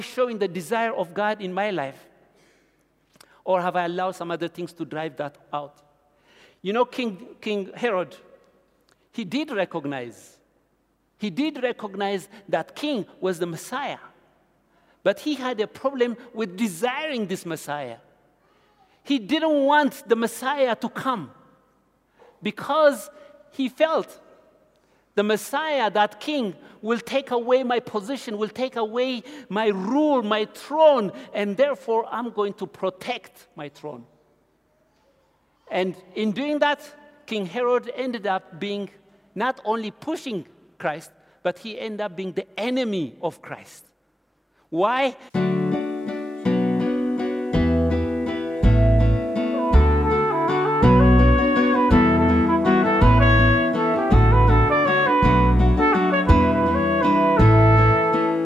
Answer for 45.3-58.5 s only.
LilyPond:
<<
  \new Staff \with { instrumentName = "Trumpet" } { \time 3/4 \key d \major \tempo 4 = 164 r2. | r2. | r2. | r2 r16. cis''32 b'8 |
a'8. a'8. e'8 fis'8 a'8 | b'8 cis''2 b'8 | a'8. a'8. e'8 fis'8 a'8 | b'8 cis''4. a'8 g'8 |
a'8 b'8 a'8 d''8 cis''8 b'8~ | b'8. r8. a'8 fis'8 cis''8 | b'8. b'16~ \tuplet 3/2 { b'8 cis''4 } b'4 | a'2~ a'8 r8 | }
  \new Staff \with { instrumentName = "Nylon-string guitar" } { \time 3/4 \key d \major <d fis a d' fis' d''>4 <a d' fis' d''>4 <a d' fis' d''>4 | <b, fis b d' fis' cis''>4 <b d' fis' cis''>4 <b d' fis' cis''>4 | <e b e' g' b'>4 <b e' g' b'>4 <b e' g' b'>4 | <a, a b cis' e'>4 <a b cis' e'>4 <a b cis' e'>4 |
<d d' fis' a'>4 <d d' fis' a'>4 <d d' fis' a'>4 | <b, fis b d' fis' cis''>4 <b d' fis' cis''>8 <b d' fis' cis''>8 <b d' fis' cis''>8 <b d' fis' cis''>8 | <e, b, e g b e'>4 <e g b e'>4 <e g b e'>8 <e g b e'>8 | <a, e b cis' e'>4 <e b cis' e'>4 <e b cis' e'>8 <b cis' e'>8 |
<a, d a d' fis'>4 <d a d' fis'>4 <d a d' fis'>8 <a d' fis'>8 | <b, fis a d' fis'>4 <fis a d' fis'>8 <a d' fis'>8 <fis a d' fis'>4 | <e, b, e g d' e'>4 <e g d' e'>4 <e g d' e'>4 | <a, e a cis' e'>4 <e a cis' e'>4 <e a cis' e'>4 | }
  \new Staff \with { instrumentName = "Upright bass" } { \clef bass \time 3/4 \key d \major r2. | r2. | e,2 r4 | a,,2 r4 |
d,2 r4 | b,,2 r4 | e,2 r4 | a,,2 r4 |
a,,2 r4 | b,,2 r4 | e,2 r4 | a,,2 r4 | }
>>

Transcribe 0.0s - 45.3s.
showing the desire of God in my life? Or have I allowed some other things to drive that out? You know, King, King Herod, he did recognize, he did recognize that king was the Messiah. But he had a problem with desiring this Messiah. He didn't want the Messiah to come because he felt the Messiah, that king, will take away my position, will take away my rule, my throne, and therefore I'm going to protect my throne. And in doing that, King Herod ended up being not only pushing Christ, but he ended up being the enemy of Christ. Why?